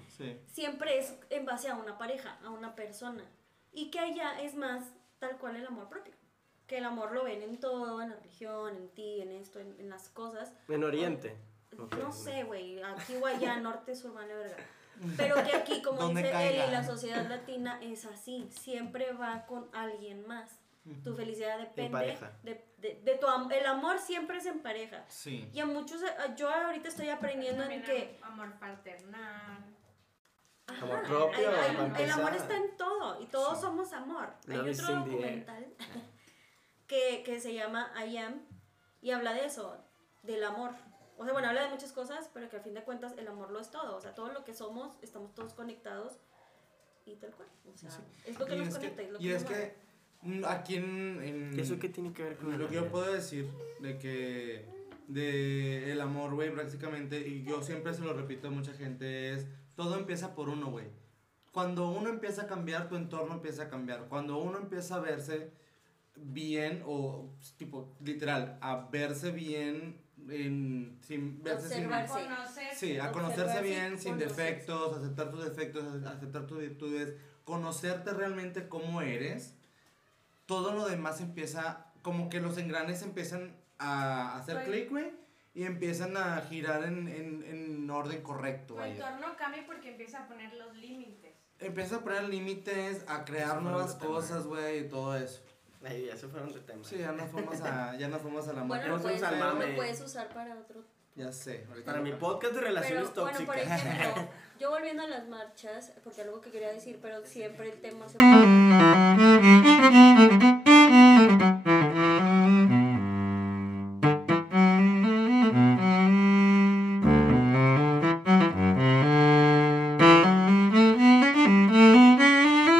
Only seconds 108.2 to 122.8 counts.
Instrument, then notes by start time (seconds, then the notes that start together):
cello
108.20 B3
108.32 A3
108.43 G3
108.71 F#3
108.80 E3
108.93 F#3
109.17 A3
109.41 G3
109.65 D4
109.81 C4
109.92 B3
110.17 A3
110.30 G3
110.40 B3
110.66 D4
110.90 B3
111.16 A3
111.28 G3
111.40 F#3
111.66 E3
111.81 D3
111.93 E3
112.18 F#3
112.45 G3
112.70 B2
112.96 G2
114.03 D3
114.29 E3
114.52 F#3
114.78 G3
115.04 A3
115.27 B3
115.42 A3
115.53 B2
115.79 F#3
116.05 G3
117.04 D2
117.29 B2
117.54 C3
117.76 D3
118.02 E3
118.26 F#3
118.40 E3
118.54 F#2
118.78 C3
119.03 D3
119.99 E3
120.23 F#3
120.47 G3
120.73 A3
120.96 B3
121.22 C#4
121.36 D4
121.46 G3
121.71 A3
121.94 B3
122.20 C#4
122.44 D4
122.67 E4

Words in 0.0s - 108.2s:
Sí. siempre es en base a una pareja, a una persona. Y que allá es más tal cual el amor propio. Que el amor lo ven en todo, en la religión, en ti, en esto, en, en las cosas. En Oriente. No sé, güey, aquí o allá, norte, sur, vale verga. Pero que aquí, como dice caiga. Eli, la sociedad latina es así. Siempre va con alguien más. Tu felicidad depende pareja. de, de, de tu am- El amor siempre es en pareja. Sí. Y a muchos, a- yo ahorita estoy aprendiendo en que amor paternal. Amor propio, hay- hay- para el amor está en todo y todos somos amor. Love hay otro documental que, que se llama I Am y habla de eso, del amor. O sea, bueno, habla de muchas cosas, pero que al fin de cuentas el amor lo es todo. O sea, todo lo que somos, estamos todos conectados y tal cual. O sea, es lo que y nos es conecta. que, es lo y que es que aquí en, en- ¿Eso qué tiene que ver con lo que yo puedo decir de que de el amor, güey, prácticamente, y yo siempre se lo repito a mucha gente, es todo empieza por uno, güey. Cuando uno empieza a cambiar, tu entorno empieza a cambiar. Cuando uno empieza a verse bien, o pues, tipo, literal, a verse bien, en, sin verse sin, Observarse. Conocer. Sí, a conocerse bien, sin conocerse. defectos, aceptar tus defectos, aceptar tus virtudes, conocerte realmente cómo eres, todo lo demás empieza, como que los engranes empiezan a hacer clic, güey, y empiezan a girar en, en, en orden correcto, Tu entorno cambia porque empieza a poner los límites. Empieza a poner límites, a crear nuevas tema. cosas, güey, y todo eso. Ahí ya se fueron de tema. Sí, ya nos fuimos a, ya nos fuimos a la Bueno, lo lo puedes usar para otro. Ya sé. Para mi podcast de relaciones Pero bueno, por tóxicas. ejemplo, yo volviendo a las marchas, porque algo que quería decir, pero siempre el tema se